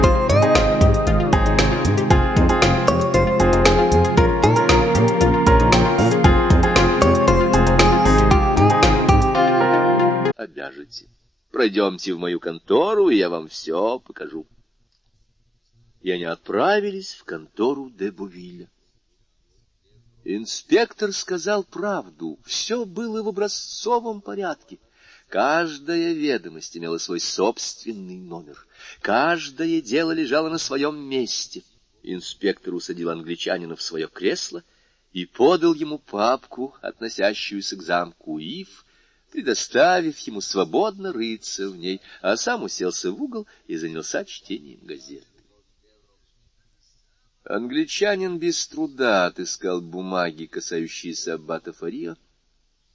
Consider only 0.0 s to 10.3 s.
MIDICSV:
0, 0, Header, 1, 7, 480
1, 0, Start_track
1, 0, Key_signature, -4, "minor"
1, 0, Tempo, 517241
1, 33, Time_signature, 4, 2, 24, 8
1, 9577, End_track
2, 0, Start_track
2, 0, Title_t, "Clean electric guitar"
2, 0, Program_c, 0, 27
2, 35, Note_on_c, 0, 72, 99
2, 270, Note_off_c, 0, 72, 0
2, 274, Note_on_c, 0, 75, 98
2, 1211, Note_off_c, 0, 75, 0
2, 1211, Note_on_c, 0, 73, 98
2, 1677, Note_off_c, 0, 73, 0
2, 2675, Note_on_c, 0, 73, 98
2, 2913, Note_off_c, 0, 73, 0
2, 2917, Note_on_c, 0, 72, 101
2, 3397, Note_on_c, 0, 68, 93
2, 3410, Note_off_c, 0, 72, 0
2, 3842, Note_off_c, 0, 68, 0
2, 3877, Note_on_c, 0, 70, 93
2, 3942, Note_off_c, 0, 70, 0
2, 4117, Note_on_c, 0, 70, 85
2, 5518, Note_off_c, 0, 70, 0
2, 6513, Note_on_c, 0, 73, 101
2, 6750, Note_off_c, 0, 73, 0
2, 6754, Note_on_c, 0, 72, 103
2, 7200, Note_off_c, 0, 72, 0
2, 7233, Note_on_c, 0, 68, 94
2, 7709, Note_off_c, 0, 68, 0
2, 7713, Note_on_c, 0, 67, 93
2, 7950, Note_off_c, 0, 67, 0
2, 7954, Note_on_c, 0, 68, 92
2, 8433, Note_off_c, 0, 68, 0
2, 8436, Note_on_c, 0, 67, 87
2, 8658, Note_off_c, 0, 67, 0
2, 8676, Note_on_c, 0, 65, 77
2, 9358, Note_off_c, 0, 65, 0
2, 9577, End_track
3, 0, Start_track
3, 0, Title_t, "Grand piano"
3, 0, Program_c, 1, 0
3, 0, Note_on_c, 1, 60, 76
3, 0, Note_on_c, 1, 63, 71
3, 0, Note_on_c, 1, 68, 82
3, 317, Note_off_c, 1, 60, 0
3, 317, Note_off_c, 1, 63, 0
3, 317, Note_off_c, 1, 68, 0
3, 393, Note_on_c, 1, 60, 69
3, 393, Note_on_c, 1, 68, 77
3, 394, Note_on_c, 1, 63, 62
3, 1126, Note_off_c, 1, 68, 0
3, 1127, Note_off_c, 1, 60, 0
3, 1127, Note_off_c, 1, 63, 0
3, 1233, Note_on_c, 1, 60, 87
3, 1233, Note_on_c, 1, 63, 82
3, 1233, Note_on_c, 1, 68, 99
3, 1862, Note_off_c, 1, 60, 0
3, 1862, Note_off_c, 1, 63, 0
3, 1862, Note_off_c, 1, 68, 0
3, 1953, Note_on_c, 1, 60, 88
3, 1953, Note_on_c, 1, 65, 80
3, 1953, Note_on_c, 1, 68, 98
3, 2267, Note_off_c, 1, 60, 0
3, 2267, Note_off_c, 1, 68, 0
3, 2268, Note_off_c, 1, 65, 0
3, 2313, Note_on_c, 1, 60, 82
3, 2313, Note_on_c, 1, 65, 74
3, 2313, Note_on_c, 1, 68, 91
3, 3046, Note_off_c, 1, 60, 0
3, 3046, Note_off_c, 1, 65, 0
3, 3046, Note_off_c, 1, 68, 0
3, 3153, Note_on_c, 1, 60, 76
3, 3153, Note_on_c, 1, 65, 68
3, 3153, Note_on_c, 1, 68, 81
3, 3782, Note_off_c, 1, 60, 0
3, 3782, Note_off_c, 1, 65, 0
3, 3782, Note_off_c, 1, 68, 0
3, 3873, Note_on_c, 1, 61, 71
3, 3873, Note_on_c, 1, 65, 67
3, 3873, Note_on_c, 1, 70, 83
3, 4187, Note_off_c, 1, 61, 0
3, 4188, Note_off_c, 1, 65, 0
3, 4188, Note_off_c, 1, 70, 0
3, 4233, Note_on_c, 1, 65, 63
3, 4234, Note_on_c, 1, 61, 68
3, 4234, Note_on_c, 1, 70, 76
3, 4966, Note_off_c, 1, 65, 0
3, 4967, Note_off_c, 1, 61, 0
3, 4967, Note_off_c, 1, 70, 0
3, 5073, Note_on_c, 1, 61, 86
3, 5074, Note_on_c, 1, 65, 78
3, 5074, Note_on_c, 1, 70, 96
3, 5074, Note_on_c, 1, 82, 69
3, 5297, Note_off_c, 1, 82, 0
3, 5314, Note_on_c, 1, 79, 72
3, 5537, Note_off_c, 1, 79, 0
3, 5553, Note_on_c, 1, 77, 70
3, 5702, Note_off_c, 1, 61, 0
3, 5702, Note_off_c, 1, 65, 0
3, 5702, Note_off_c, 1, 70, 0
3, 5777, Note_off_c, 1, 77, 0
3, 5793, Note_on_c, 1, 60, 85
3, 5793, Note_on_c, 1, 65, 81
3, 5793, Note_on_c, 1, 68, 98
3, 6107, Note_off_c, 1, 65, 0
3, 6108, Note_off_c, 1, 60, 0
3, 6108, Note_off_c, 1, 68, 0
3, 6154, Note_on_c, 1, 60, 84
3, 6154, Note_on_c, 1, 65, 74
3, 6154, Note_on_c, 1, 68, 91
3, 6887, Note_off_c, 1, 60, 0
3, 6887, Note_off_c, 1, 65, 0
3, 6887, Note_off_c, 1, 68, 0
3, 6993, Note_on_c, 1, 60, 75
3, 6993, Note_on_c, 1, 65, 67
3, 6993, Note_on_c, 1, 68, 83
3, 7459, Note_off_c, 1, 60, 0
3, 7459, Note_off_c, 1, 68, 0
3, 7473, Note_off_c, 1, 65, 0
3, 7473, Note_on_c, 1, 60, 76
3, 7473, Note_on_c, 1, 63, 69
3, 7473, Note_on_c, 1, 68, 86
3, 7997, Note_off_c, 1, 60, 0
3, 7997, Note_off_c, 1, 63, 0
3, 7997, Note_off_c, 1, 68, 0
3, 8073, Note_on_c, 1, 68, 77
3, 8074, Note_on_c, 1, 60, 69
3, 8074, Note_on_c, 1, 63, 63
3, 8660, Note_off_c, 1, 60, 0
3, 8673, Note_on_c, 1, 60, 81
3, 8673, Note_on_c, 1, 67, 86
3, 8674, Note_off_c, 1, 63, 0
3, 8674, Note_off_c, 1, 68, 0
3, 8674, Note_on_c, 1, 65, 75
3, 8883, Note_off_c, 1, 60, 0
3, 8883, Note_off_c, 1, 65, 0
3, 8883, Note_off_c, 1, 67, 0
3, 8913, Note_on_c, 1, 60, 73
3, 8913, Note_on_c, 1, 65, 66
3, 8913, Note_on_c, 1, 70, 83
3, 9541, Note_off_c, 1, 70, 0
3, 9542, Note_off_c, 1, 60, 0
3, 9542, Note_off_c, 1, 65, 0
3, 9577, End_track
4, 0, Start_track
4, 0, Title_t, "Synth arpeggio sound"
4, 0, Program_c, 2, 84
4, 34, Note_on_c, 2, 65, 95
4, 193, Note_off_c, 2, 65, 0
4, 274, Note_on_c, 2, 63, 78
4, 433, Note_off_c, 2, 63, 0
4, 514, Note_on_c, 2, 65, 88
4, 673, Note_off_c, 2, 65, 0
4, 754, Note_on_c, 2, 67, 81
4, 913, Note_off_c, 2, 67, 0
4, 994, Note_on_c, 2, 65, 86
4, 1073, Note_off_c, 2, 65, 0
4, 1114, Note_on_c, 2, 65, 76
4, 1273, Note_off_c, 2, 65, 0
4, 1354, Note_on_c, 2, 63, 77
4, 1513, Note_off_c, 2, 63, 0
4, 1594, Note_on_c, 2, 65, 76
4, 1753, Note_off_c, 2, 65, 0
4, 1834, Note_on_c, 2, 67, 77
4, 1913, Note_off_c, 2, 67, 0
4, 1954, Note_on_c, 2, 65, 97
4, 2113, Note_off_c, 2, 65, 0
4, 2194, Note_on_c, 2, 63, 81
4, 2353, Note_off_c, 2, 63, 0
4, 2435, Note_on_c, 2, 65, 86
4, 2594, Note_off_c, 2, 65, 0
4, 2674, Note_on_c, 2, 67, 80
4, 2833, Note_off_c, 2, 67, 0
4, 2915, Note_on_c, 2, 65, 83
4, 2994, Note_off_c, 2, 65, 0
4, 3035, Note_on_c, 2, 65, 76
4, 3194, Note_off_c, 2, 65, 0
4, 3275, Note_on_c, 2, 63, 76
4, 3434, Note_off_c, 2, 63, 0
4, 3514, Note_on_c, 2, 65, 75
4, 3673, Note_off_c, 2, 65, 0
4, 3754, Note_on_c, 2, 68, 77
4, 3834, Note_off_c, 2, 68, 0
4, 3874, Note_on_c, 2, 65, 96
4, 4033, Note_off_c, 2, 65, 0
4, 4114, Note_on_c, 2, 63, 82
4, 4273, Note_off_c, 2, 63, 0
4, 4354, Note_on_c, 2, 65, 87
4, 4513, Note_off_c, 2, 65, 0
4, 4594, Note_on_c, 2, 67, 81
4, 4753, Note_off_c, 2, 67, 0
4, 4834, Note_on_c, 2, 65, 86
4, 4914, Note_off_c, 2, 65, 0
4, 4954, Note_on_c, 2, 65, 76
4, 5113, Note_off_c, 2, 65, 0
4, 5195, Note_on_c, 2, 63, 77
4, 5354, Note_off_c, 2, 63, 0
4, 5434, Note_on_c, 2, 65, 74
4, 5593, Note_off_c, 2, 65, 0
4, 5674, Note_on_c, 2, 68, 77
4, 5754, Note_off_c, 2, 68, 0
4, 5793, Note_on_c, 2, 65, 95
4, 5953, Note_off_c, 2, 65, 0
4, 6034, Note_on_c, 2, 63, 77
4, 6193, Note_off_c, 2, 63, 0
4, 6274, Note_on_c, 2, 65, 86
4, 6433, Note_off_c, 2, 65, 0
4, 6513, Note_on_c, 2, 67, 79
4, 6673, Note_off_c, 2, 67, 0
4, 6754, Note_on_c, 2, 65, 85
4, 6833, Note_off_c, 2, 65, 0
4, 6874, Note_on_c, 2, 65, 77
4, 7033, Note_off_c, 2, 65, 0
4, 7114, Note_on_c, 2, 63, 77
4, 7273, Note_off_c, 2, 63, 0
4, 7354, Note_on_c, 2, 65, 75
4, 7513, Note_off_c, 2, 65, 0
4, 7593, Note_on_c, 2, 67, 77
4, 7673, Note_off_c, 2, 67, 0
4, 7713, Note_on_c, 2, 65, 96
4, 7873, Note_off_c, 2, 65, 0
4, 7954, Note_on_c, 2, 63, 78
4, 8113, Note_off_c, 2, 63, 0
4, 8194, Note_on_c, 2, 65, 85
4, 8353, Note_off_c, 2, 65, 0
4, 8434, Note_on_c, 2, 67, 77
4, 8593, Note_off_c, 2, 67, 0
4, 8674, Note_on_c, 2, 65, 84
4, 8754, Note_off_c, 2, 65, 0
4, 8795, Note_on_c, 2, 65, 76
4, 8954, Note_off_c, 2, 65, 0
4, 9035, Note_on_c, 2, 63, 78
4, 9194, Note_off_c, 2, 63, 0
4, 9275, Note_on_c, 2, 65, 77
4, 9434, Note_off_c, 2, 65, 0
4, 9515, Note_on_c, 2, 68, 78
4, 9577, Note_off_c, 2, 68, 0
4, 9577, End_track
5, 0, Start_track
5, 0, Title_t, "String machine"
5, 0, Program_c, 3, 50
5, 0, Note_on_c, 3, 48, 81
5, 0, Note_on_c, 3, 51, 75
5, 0, Note_on_c, 3, 56, 73
5, 0, Note_on_c, 3, 63, 89
5, 1932, Note_off_c, 3, 51, 0
5, 1932, Note_off_c, 3, 63, 0
5, 1956, Note_on_c, 3, 65, 90
5, 1957, Note_on_c, 3, 53, 75
5, 3836, Note_off_c, 3, 56, 0
5, 3837, Note_off_c, 3, 48, 0
5, 3875, Note_on_c, 3, 58, 75
5, 3876, Note_on_c, 3, 49, 81
5, 5775, Note_off_c, 3, 58, 0
5, 5776, Note_off_c, 3, 49, 0
5, 5794, Note_on_c, 3, 56, 74
5, 5795, Note_on_c, 3, 48, 85
5, 7438, Note_off_c, 3, 53, 0
5, 7438, Note_off_c, 3, 65, 0
5, 7475, Note_on_c, 3, 51, 74
5, 7476, Note_on_c, 3, 63, 87
5, 8645, Note_off_c, 3, 56, 0
5, 8662, Note_off_c, 3, 51, 0
5, 8663, Note_off_c, 3, 63, 0
5, 8675, Note_on_c, 3, 65, 87
5, 8676, Note_on_c, 3, 53, 72
5, 8676, Note_on_c, 3, 55, 69
5, 9577, Note_off_c, 3, 48, 0
5, 9577, Note_off_c, 3, 53, 0
5, 9577, Note_off_c, 3, 55, 0
5, 9577, Note_off_c, 3, 65, 0
5, 9577, End_track
6, 0, Start_track
6, 0, Title_t, "Analog synth bass"
6, 0, Program_c, 4, 38
6, 273, Note_on_c, 4, 44, 96
6, 368, Note_off_c, 4, 44, 0
6, 513, Note_on_c, 4, 32, 102
6, 608, Note_off_c, 4, 32, 0
6, 752, Note_on_c, 4, 44, 106
6, 848, Note_off_c, 4, 44, 0
6, 991, Note_on_c, 4, 32, 109
6, 1087, Note_off_c, 4, 32, 0
6, 1232, Note_on_c, 4, 32, 97
6, 1328, Note_off_c, 4, 32, 0
6, 1353, Note_on_c, 4, 32, 97
6, 1448, Note_off_c, 4, 32, 0
6, 1473, Note_on_c, 4, 32, 103
6, 1568, Note_off_c, 4, 32, 0
6, 1714, Note_on_c, 4, 44, 104
6, 1809, Note_off_c, 4, 44, 0
6, 1953, Note_on_c, 4, 29, 104
6, 2048, Note_off_c, 4, 29, 0
6, 2196, Note_on_c, 4, 41, 98
6, 2290, Note_off_c, 4, 41, 0
6, 2434, Note_on_c, 4, 29, 104
6, 2529, Note_off_c, 4, 29, 0
6, 2674, Note_on_c, 4, 41, 96
6, 2769, Note_off_c, 4, 41, 0
6, 2914, Note_on_c, 4, 29, 104
6, 3009, Note_off_c, 4, 29, 0
6, 3153, Note_on_c, 4, 29, 103
6, 3248, Note_off_c, 4, 29, 0
6, 3273, Note_on_c, 4, 29, 98
6, 3368, Note_off_c, 4, 29, 0
6, 3393, Note_on_c, 4, 29, 108
6, 3488, Note_off_c, 4, 29, 0
6, 3634, Note_on_c, 4, 41, 101
6, 3729, Note_off_c, 4, 41, 0
6, 3874, Note_on_c, 4, 34, 106
6, 3969, Note_off_c, 4, 34, 0
6, 4114, Note_on_c, 4, 46, 101
6, 4209, Note_off_c, 4, 46, 0
6, 4354, Note_on_c, 4, 34, 106
6, 4449, Note_off_c, 4, 34, 0
6, 4593, Note_on_c, 4, 46, 96
6, 4688, Note_off_c, 4, 46, 0
6, 4835, Note_on_c, 4, 34, 111
6, 4929, Note_off_c, 4, 34, 0
6, 5073, Note_on_c, 4, 34, 118
6, 5168, Note_off_c, 4, 34, 0
6, 5194, Note_on_c, 4, 34, 94
6, 5289, Note_off_c, 4, 34, 0
6, 5314, Note_on_c, 4, 34, 96
6, 5409, Note_off_c, 4, 34, 0
6, 5554, Note_on_c, 4, 46, 97
6, 5649, Note_off_c, 4, 46, 0
6, 5794, Note_on_c, 4, 29, 112
6, 5889, Note_off_c, 4, 29, 0
6, 6036, Note_on_c, 4, 41, 100
6, 6130, Note_off_c, 4, 41, 0
6, 6273, Note_on_c, 4, 29, 104
6, 6368, Note_off_c, 4, 29, 0
6, 6513, Note_on_c, 4, 41, 104
6, 6608, Note_off_c, 4, 41, 0
6, 6754, Note_on_c, 4, 29, 116
6, 6849, Note_off_c, 4, 29, 0
6, 6994, Note_on_c, 4, 29, 105
6, 7089, Note_off_c, 4, 29, 0
6, 7114, Note_on_c, 4, 29, 94
6, 7209, Note_off_c, 4, 29, 0
6, 7234, Note_on_c, 4, 29, 106
6, 7329, Note_off_c, 4, 29, 0
6, 7474, Note_on_c, 4, 32, 96
6, 7758, Note_off_c, 4, 32, 0
6, 7954, Note_on_c, 4, 44, 111
6, 8049, Note_off_c, 4, 44, 0
6, 8194, Note_on_c, 4, 32, 102
6, 8289, Note_off_c, 4, 32, 0
6, 8433, Note_on_c, 4, 44, 96
6, 8528, Note_off_c, 4, 44, 0
6, 9577, End_track
7, 0, Start_track
7, 0, Title_t, "Drums"
7, 33, Note_on_c, 9, 36, 103
7, 33, Note_on_c, 9, 42, 69
7, 126, Note_off_c, 9, 36, 0
7, 126, Note_off_c, 9, 42, 0
7, 276, Note_on_c, 9, 42, 69
7, 368, Note_off_c, 9, 42, 0
7, 393, Note_on_c, 9, 42, 49
7, 486, Note_off_c, 9, 42, 0
7, 513, Note_on_c, 9, 38, 110
7, 514, Note_on_c, 9, 42, 71
7, 606, Note_off_c, 9, 38, 0
7, 606, Note_off_c, 9, 42, 0
7, 752, Note_on_c, 9, 36, 103
7, 753, Note_on_c, 9, 42, 75
7, 845, Note_off_c, 9, 36, 0
7, 846, Note_off_c, 9, 42, 0
7, 874, Note_on_c, 9, 42, 48
7, 967, Note_off_c, 9, 42, 0
7, 991, Note_on_c, 9, 42, 68
7, 1084, Note_off_c, 9, 42, 0
7, 1232, Note_on_c, 9, 36, 86
7, 1232, Note_on_c, 9, 42, 70
7, 1325, Note_off_c, 9, 36, 0
7, 1325, Note_off_c, 9, 42, 0
7, 1354, Note_on_c, 9, 42, 46
7, 1447, Note_off_c, 9, 42, 0
7, 1473, Note_on_c, 9, 38, 122
7, 1476, Note_on_c, 9, 42, 83
7, 1565, Note_off_c, 9, 38, 0
7, 1569, Note_off_c, 9, 42, 0
7, 1715, Note_on_c, 9, 42, 72
7, 1808, Note_off_c, 9, 42, 0
7, 1834, Note_on_c, 9, 42, 45
7, 1926, Note_off_c, 9, 42, 0
7, 1953, Note_on_c, 9, 36, 103
7, 1953, Note_on_c, 9, 42, 74
7, 2046, Note_off_c, 9, 36, 0
7, 2046, Note_off_c, 9, 42, 0
7, 2195, Note_on_c, 9, 42, 68
7, 2196, Note_on_c, 9, 36, 85
7, 2288, Note_off_c, 9, 36, 0
7, 2288, Note_off_c, 9, 42, 0
7, 2312, Note_on_c, 9, 42, 51
7, 2405, Note_off_c, 9, 42, 0
7, 2433, Note_on_c, 9, 38, 109
7, 2433, Note_on_c, 9, 42, 70
7, 2525, Note_off_c, 9, 38, 0
7, 2526, Note_off_c, 9, 42, 0
7, 2673, Note_on_c, 9, 42, 75
7, 2765, Note_off_c, 9, 42, 0
7, 2795, Note_on_c, 9, 42, 47
7, 2888, Note_off_c, 9, 42, 0
7, 2913, Note_on_c, 9, 42, 72
7, 3005, Note_off_c, 9, 42, 0
7, 3152, Note_on_c, 9, 42, 72
7, 3245, Note_off_c, 9, 42, 0
7, 3275, Note_on_c, 9, 42, 49
7, 3368, Note_off_c, 9, 42, 0
7, 3392, Note_on_c, 9, 38, 126
7, 3395, Note_on_c, 9, 42, 88
7, 3485, Note_off_c, 9, 38, 0
7, 3488, Note_off_c, 9, 42, 0
7, 3635, Note_on_c, 9, 42, 74
7, 3728, Note_off_c, 9, 42, 0
7, 3754, Note_on_c, 9, 42, 43
7, 3847, Note_off_c, 9, 42, 0
7, 3874, Note_on_c, 9, 42, 72
7, 3875, Note_on_c, 9, 36, 112
7, 3967, Note_off_c, 9, 36, 0
7, 3967, Note_off_c, 9, 42, 0
7, 4116, Note_on_c, 9, 42, 68
7, 4209, Note_off_c, 9, 42, 0
7, 4232, Note_on_c, 9, 42, 51
7, 4325, Note_off_c, 9, 42, 0
7, 4354, Note_on_c, 9, 38, 111
7, 4354, Note_on_c, 9, 42, 70
7, 4446, Note_off_c, 9, 38, 0
7, 4447, Note_off_c, 9, 42, 0
7, 4593, Note_on_c, 9, 42, 80
7, 4686, Note_off_c, 9, 42, 0
7, 4714, Note_on_c, 9, 42, 47
7, 4807, Note_off_c, 9, 42, 0
7, 4833, Note_on_c, 9, 42, 69
7, 4925, Note_off_c, 9, 42, 0
7, 5072, Note_on_c, 9, 42, 72
7, 5073, Note_on_c, 9, 36, 85
7, 5165, Note_off_c, 9, 42, 0
7, 5166, Note_off_c, 9, 36, 0
7, 5194, Note_on_c, 9, 42, 49
7, 5287, Note_off_c, 9, 42, 0
7, 5313, Note_on_c, 9, 38, 124
7, 5316, Note_on_c, 9, 42, 87
7, 5406, Note_off_c, 9, 38, 0
7, 5409, Note_off_c, 9, 42, 0
7, 5554, Note_on_c, 9, 46, 72
7, 5647, Note_off_c, 9, 46, 0
7, 5673, Note_on_c, 9, 42, 44
7, 5766, Note_off_c, 9, 42, 0
7, 5794, Note_on_c, 9, 36, 112
7, 5794, Note_on_c, 9, 42, 69
7, 5886, Note_off_c, 9, 36, 0
7, 5887, Note_off_c, 9, 42, 0
7, 6035, Note_on_c, 9, 42, 67
7, 6036, Note_on_c, 9, 36, 87
7, 6128, Note_off_c, 9, 42, 0
7, 6129, Note_off_c, 9, 36, 0
7, 6152, Note_on_c, 9, 42, 50
7, 6245, Note_off_c, 9, 42, 0
7, 6273, Note_on_c, 9, 38, 109
7, 6273, Note_on_c, 9, 42, 71
7, 6366, Note_off_c, 9, 38, 0
7, 6366, Note_off_c, 9, 42, 0
7, 6514, Note_on_c, 9, 42, 76
7, 6607, Note_off_c, 9, 42, 0
7, 6635, Note_on_c, 9, 42, 48
7, 6728, Note_off_c, 9, 42, 0
7, 6752, Note_on_c, 9, 42, 69
7, 6845, Note_off_c, 9, 42, 0
7, 6992, Note_on_c, 9, 42, 74
7, 7085, Note_off_c, 9, 42, 0
7, 7114, Note_on_c, 9, 42, 48
7, 7207, Note_off_c, 9, 42, 0
7, 7233, Note_on_c, 9, 38, 127
7, 7236, Note_on_c, 9, 42, 85
7, 7326, Note_off_c, 9, 38, 0
7, 7329, Note_off_c, 9, 42, 0
7, 7475, Note_on_c, 9, 46, 74
7, 7568, Note_off_c, 9, 46, 0
7, 7595, Note_on_c, 9, 42, 44
7, 7688, Note_off_c, 9, 42, 0
7, 7714, Note_on_c, 9, 36, 107
7, 7714, Note_on_c, 9, 42, 72
7, 7806, Note_off_c, 9, 42, 0
7, 7807, Note_off_c, 9, 36, 0
7, 7955, Note_on_c, 9, 42, 70
7, 8048, Note_off_c, 9, 42, 0
7, 8072, Note_on_c, 9, 42, 50
7, 8164, Note_off_c, 9, 42, 0
7, 8192, Note_on_c, 9, 38, 108
7, 8192, Note_on_c, 9, 42, 70
7, 8285, Note_off_c, 9, 38, 0
7, 8285, Note_off_c, 9, 42, 0
7, 8432, Note_on_c, 9, 42, 78
7, 8433, Note_on_c, 9, 36, 106
7, 8525, Note_off_c, 9, 36, 0
7, 8525, Note_off_c, 9, 42, 0
7, 8554, Note_on_c, 9, 42, 49
7, 8647, Note_off_c, 9, 42, 0
7, 9577, End_track
0, 0, End_of_file